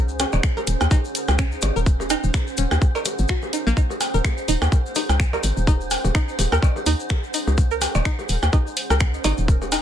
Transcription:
Already playing: fm bass C#2, ambient pad C#4 G#4 F#5, synth drone C5
0.09 maracas
0.20 synth pluck C#4, closed hi-hat, percussion blips, maracas
0.32 fm bass D#1, percussion blips, maracas
0.43 finger snap, kick, maracas
0.57 synth pluck A#4, percussion blips, maracas
0.67 fm bass D#1, closed hi-hat, maracas
0.81 fm bass D#2, percussion blips, maracas
0.91 synth pluck D#4, kick, percussion blips, maracas
1.05 maracas
1.15 closed hi-hat, maracas
1.28 fm bass C#2, percussion blips, maracas
1.39 synth pluck C#4, finger snap, kick, maracas
1.52 maracas
1.62 fm bass G#1, closed hi-hat, percussion blips, maracas
1.76 fm bass D#1, synth pluck A#4, maracas
1.86 kick, maracas
2.00 percussion blips, maracas
2.10 synth pluck D#4, closed hi-hat, percussion blips, maracas
2.24 fm bass D#1, maracas
2.34 finger snap, kick, percussion blips, maracas
2.47 maracas
2.57 fm bass D#1, synth pluck C#4, closed hi-hat, maracas
2.71 fm bass D#2, percussion blips, maracas
2.82 kick, maracas
2.95 synth pluck A#4, percussion blips, maracas
3.05 closed hi-hat, percussion blips, maracas
3.19 fm bass G#1, maracas
3.28 synth pluck F#4, finger snap, kick, maracas
3.42 percussion blips, maracas
3.53 synth pluck D#4, closed hi-hat, maracas
3.67 fm bass A#1, synth pluck A#3, maracas
3.77 synth pluck D#4, kick, maracas
3.90 percussion blips, maracas
4.01 open hi-hat, percussion blips, maracas
4.14 fm bass D#1, synth pluck A#4, maracas
4.24 finger snap, kick, percussion blips, maracas
4.38 maracas
4.48 fm bass D#1, synth pluck D#4, open hi-hat, maracas
4.62 fm bass D#2, percussion blips, maracas
4.72 kick, maracas
4.86 maracas
4.95 synth pluck D#4, open hi-hat, percussion blips, maracas
5.09 fm bass C#2, percussion blips, maracas
5.20 finger snap, kick, maracas
5.33 synth pluck A#4, percussion blips, maracas
5.43 fm bass G#1, open hi-hat, maracas
5.57 fm bass D#1, maracas
5.67 synth pluck D#4, kick, percussion blips, maracas
5.81 maracas
5.91 open hi-hat, percussion blips, maracas
6.05 fm bass D#1, percussion blips, maracas
6.15 synth pluck D#4, finger snap, kick, maracas
6.28 maracas
6.39 fm bass D#1, open hi-hat, percussion blips, maracas
6.52 fm bass D#2, synth pluck A#4, percussion blips, maracas
6.62 kick, percussion blips, maracas
6.76 percussion blips, maracas
6.86 fm bass D#2, synth pluck D#4, open hi-hat, maracas
7.00 maracas
7.10 finger snap, kick, percussion blips, maracas
7.24 maracas
7.34 synth pluck D#4, open hi-hat, maracas
7.47 fm bass C#2, percussion blips, maracas
7.58 kick, maracas
7.71 synth pluck A#4, maracas
7.81 open hi-hat, percussion blips, maracas
7.95 fm bass D#1, percussion blips, maracas
8.05 synth pluck D#4, finger snap, kick, maracas
8.19 percussion blips, maracas
8.29 fm bass D#1, open hi-hat, maracas
8.43 fm bass D#2, percussion blips, maracas
8.53 synth pluck D#4, kick, percussion blips, maracas
8.67 maracas
8.77 open hi-hat, maracas
8.90 fm bass C#2, synth pluck A#4, percussion blips, maracas
9.00 finger snap, kick, maracas
9.14 maracas
9.24 fm bass G#1, synth pluck D#4, open hi-hat, percussion blips, maracas
9.37 fm bass D#1, maracas
9.48 kick, maracas
9.62 percussion blips, maracas
9.72 synth pluck D#4, open hi-hat, percussion blips, maracas

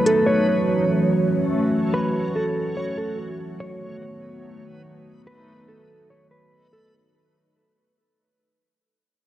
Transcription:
Already playing: analog synth pad D#3 F#3 A3 B3 F#4, synth texture A3 D#4 B4
0.06 clean electric guitar A4, closed hi-hat
0.26 analog synth pad E3 C#4 F#4, synth texture F#4 C#5, clean electric guitar C#5
1.94 clean electric guitar B4
2.36 clean electric guitar A4
2.77 clean electric guitar C#5
2.98 clean electric guitar A4
3.60 analog synth pad D#3 A3 B3, synth texture A3 D#4 B4, clean electric guitar C#5
5.27 clean electric guitar B4
5.68 clean electric guitar A4
6.10 clean electric guitar C#5
6.31 clean electric guitar B4
6.73 clean electric guitar A4

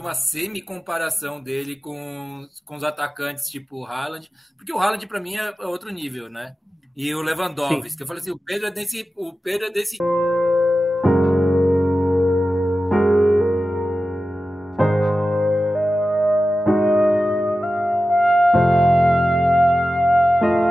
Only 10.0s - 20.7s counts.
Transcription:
Already playing: grand piano A#2 F3 C#4 A#4, soft synth lead C5
11.03 grand piano F#2 C#3 G#3 F#4 A#4, soft synth lead A#4
11.53 soft synth lead A#4
12.91 grand piano G#3 F#4 A#4, soft synth lead G#4
13.40 soft synth lead A#4
14.79 grand piano G#2 D#3 G#3 D#4 C5, soft synth lead C5
15.75 soft synth lead D#5
16.66 grand piano G#3 D#4 F#4, soft synth lead D#5
17.63 soft synth lead F5
18.10 soft synth lead F5
18.53 grand piano F2 C3 A3 F4 C5
20.41 grand piano A3 F4 D#5

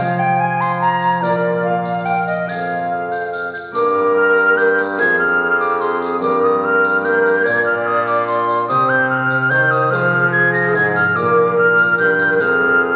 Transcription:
Already playing: harp G#3 F4
0.00 harp F3 C5, trombone F3, recorder F5, flute G#6, tambourine
0.19 recorder G5
0.40 recorder G#5, flute G#6
0.61 recorder C6, tambourine
0.81 recorder A#5, tambourine
1.03 tambourine
1.21 trombone A#2, harp A#3 F4 A#4, recorder D5, flute F6, tambourine
1.25 harp A#2
1.62 harp A#3 F4 A#4, recorder F5, flute F6
1.85 tambourine
2.05 recorder G5, tambourine
2.26 recorder D#5, tambourine
2.45 harp F2 C4 F4 G#4, recorder F5, flute G#6
2.49 trombone F2, tambourine
2.91 flute F6
3.12 flute G6, tambourine
3.32 flute F6, tambourine
3.53 flute G6, tambourine
3.72 trombone G2, harp A#3 D4 G4, recorder A#4, flute D6, tambourine
3.76 harp G2
4.16 flute F6
4.37 tambourine
4.54 harp A#3 D4 G4, recorder A#4, flute G6
4.58 tambourine
4.79 tambourine
4.97 trombone F2, harp F2 C4 F4 G#4, recorder G#4, flute G#6, tambourine
5.19 flute F6
5.60 flute D6, tambourine
5.81 recorder G#4, flute C6, tambourine
6.02 flute D#6, tambourine
6.19 trombone G2, harp A#3 D4 A#4, recorder A#4, flute D6, tambourine
6.23 harp G2
6.43 flute D#6
6.64 flute F6
6.84 tambourine
7.01 harp A#3 D4 A#4, recorder A#4, flute G6
7.05 tambourine
7.26 tambourine
7.43 trombone A#2, harp A#2 A#3 D4 D5, recorder D5, flute G#6, tambourine
7.66 flute F6
7.87 flute D#6
8.07 flute D6, tambourine
8.27 flute C6, tambourine
8.49 tambourine
8.68 trombone C3, harp C3 G4 C5, recorder C5, flute D#6, tambourine
8.89 flute G6
9.10 flute F6
9.30 tambourine
9.50 harp D#3, trombone D#3, recorder C5, flute G6, tambourine
9.71 flute D#6, tambourine
9.90 trombone F3, harp F3 G#3 F4 C5, recorder G#4, flute F6, tambourine
10.32 recorder G#4, flute G#6
10.53 flute A#6, tambourine
10.75 harp G#2, trombone G#2, recorder G#4, flute G#6, tambourine
10.96 flute F6, tambourine
11.13 trombone A#2, harp A#3 F4 A#4, flute D6, tambourine
11.17 harp A#2, recorder A#4
11.54 harp A#3 F4 A#4, flute F6
11.58 recorder A#4
11.78 tambourine
11.98 harp G2, trombone G2, flute G6, tambourine
12.19 tambourine
12.37 trombone F2, harp G#3 F4 C5, recorder G#4, flute F6, tambourine
12.41 harp F2

